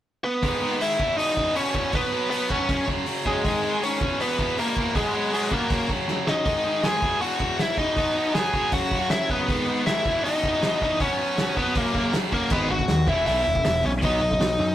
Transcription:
0.24 B3 B4
0.42 G#2 D#3 G#3, kick, open hi-hat
0.61 G#2 D#3 G#3
0.80 G#2 D#3 G#3 E4 E5, open hi-hat
0.98 E2 B2 E3, kick
1.17 E2 B2 E3 D#4 D#5, open hi-hat
1.35 E2 B2 E3, kick
1.55 E2 B2 E3 C#4 C#5, open hi-hat
1.74 E2 B2 E3, kick
1.92 B2 F#3 B3 B4, kick, open hi-hat
2.11 B2 F#3 B3
2.30 B2 F#3 B3 B4, open hi-hat
2.49 B2 F#3 B3 C#4 C#5, kick
2.68 F#2 C#3 F#3, kick, open hi-hat
2.88 F#2 C#3 F#3, kick
3.06 F#2 C#3 F#3, open hi-hat
3.26 F#2 C#3 F#3 G#3 G#4, kick
3.44 G#2 D#3 G#3, kick, open hi-hat
3.63 G#2 D#3 G#3
3.82 G#2 D#3 G#3 C#4 C#5, open hi-hat
4.00 E2 B2 E3, kick
4.19 E2 B2 E3 B3 B4, open hi-hat
4.38 E2 B2 E3, kick
4.56 E2 B2 E3 A#3 A#4, open hi-hat
4.76 E2 B2 E3, kick
4.94 B2 F#3 G#3 B3 G#4, kick, open hi-hat
5.12 B2 F#3 B3
5.31 B2 F#3 G#3 B3 G#4, open hi-hat
5.49 B2 F#3 A#3 B3, kick
5.54 A#4
5.69 F#2 C#3 F#3, kick, open hi-hat
5.87 F#2 C#3 F#3, kick
6.07 F#2 C#3 F#3, snare
6.26 F#2 C#3 F#3 D#4 D#5, snare
6.45 G#2 D#3 G#3, kick, open hi-hat
6.65 G#2 D#3 G#3
6.83 G#2 D#3 G#3 G#4 G#5, snare, open hi-hat
7.02 E2 B2 E3, kick
7.21 E2 B2 E3 F#4 F#5, open hi-hat
7.39 E2 B2 E3, kick
7.59 E2 B2 E3 E4 E5, snare, open hi-hat
7.77 E2 B2 E3 D#4 D#5, kick
7.97 B2 F#3 B3, kick, open hi-hat
8.15 B2 F#3 B3
8.34 B2 F#3 B3 G#4 G#5, snare, open hi-hat
8.53 B2 F#3 B3, kick
8.72 F#2 C#3 F#3 F#4 F#5, kick, open hi-hat
8.91 F#2 C#3 F#3, kick
9.10 F#2 C#3 F#3 E4 E5, snare, open hi-hat
9.29 F#2 C#3 F#3 B3 B4, kick
9.48 G#2 D#3 G#3, kick, open hi-hat
9.67 G#2 D#3 G#3
9.86 G#2 D#3 G#3 E4 E5, snare, open hi-hat
10.05 E2 B2 E3, kick
10.24 E2 B2 E3 D#4 D#5, open hi-hat
10.42 E2 B2 E3, kick
10.61 E2 B2 E3, snare, open hi-hat
10.80 E2 B2 E3 D#4 D#5, kick
10.99 B2 F#3 B3 C#4 C#5, kick, open hi-hat
11.17 B2 F#3 B3
11.21 B2 B3
11.37 B2 F#3 B3, snare, open hi-hat
11.55 B2 F#3 B3 B4, kick
11.75 F#2 C#3 F#3 A#3 A#4, kick, open hi-hat
11.94 F#2 C#3 F#3, kick
12.13 F#2 C#3 F#3, snare, open hi-hat
12.31 F#2 C#3 F#3 A#3 A#4, kick
12.50 G#1 G#2 D#3 G#3 B3 B4, kick, crash
12.69 G#1 G#2 D#3 F#4 F#5
12.79 kick
12.88 D#2 G#2 D#3, snare, open hi-hat
13.07 E1 E2 B2 E3 E4 E5, kick
13.26 B1 E2 B2 E3 E4 E5, open hi-hat
13.45 E1 E2 B2
13.55 kick
13.64 E1 E2 B2 E4 E5, snare, open hi-hat
13.83 B1 E2 B2 C#4 C#5
14.01 B1 B2 F#3 B3 D#4 D#5, kick, open hi-hat
14.20 B1 B2 F#3
14.31 kick
14.40 B1 B2 F#3, snare, open hi-hat
14.59 F#2 B2 F#3

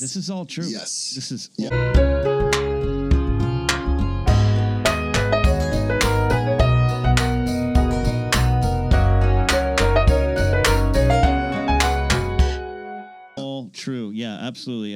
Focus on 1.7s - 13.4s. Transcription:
Already playing: B1 D#3 F#3 D#4 F4 B4
1.94 C#2 C#3 F4 C#5, kick
2.23 C#4 G#4
2.40 C#2
2.52 F4, clap
2.81 F#1 C#4
3.11 F3, kick
3.27 G#1
3.39 B1 F4
3.56 C#2
3.69 C#4, clap
3.86 C#2
3.99 F#1 F4
4.26 G#1 G#2 B3 F#4 G#4 D#5, kick, crash, tambourine
4.56 B3
4.85 D#2 G#4 D#5, clap, tambourine
5.14 G#1 D#4 B4, clap, tambourine
5.32 D#5
5.43 D#2 B3 F#4 G#4 C#5 D#5, kick, tambourine
5.60 G#4
5.71 G#1 D#4, tambourine
5.90 B4
6.01 G#1 B3 A#4, clap, tambourine
6.30 A#1 G#4 B4, tambourine
6.47 C#5
6.58 B1 B2 B3 F#4 A#4 D#5, kick, tambourine
6.89 B3, tambourine
7.04 B1 F#5
7.17 A#4 F#5, clap, tambourine
7.46 F1 D#4, tambourine
7.75 F#1 B3 F#4 G#4 A#4 D#5, kick, tambourine
7.91 A#4
8.04 A#1 D#4, tambourine
8.33 B1 B3, clap, tambourine
8.61 F1 A#4, tambourine
8.91 F#1 F#3 A#3 C#4 F#4 A#4 D#5 F#5, kick, tambourine
9.21 C#4 D#4
9.49 C#2 A#4 C#5 F#5, clap, tambourine
9.78 F#1 D#4 A#4 C#5, clap, tambourine
9.96 D#5
10.07 C#2 C#4 D#4 F#4 A#4 C#5 D#5, kick, tambourine
10.36 F#1 D#4 F#5, tambourine
10.53 B4
10.65 F#1 C#4 A#4 C#5, clap, tambourine
10.93 B1 D#4 G#4 C#5, tambourine
11.10 A#4 F5
11.23 C#2 C#3 G#3 B3 F#4 G#4 C#5 F#5, kick
11.52 G#3 F#4
11.68 C#2 G#5
11.81 B4 F#5, clap, tambourine
12.10 F#1 F#4 B4, clap, tambourine
12.39 kick, crash

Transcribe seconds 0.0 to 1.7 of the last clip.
This is all true. Yes. This is Yeah.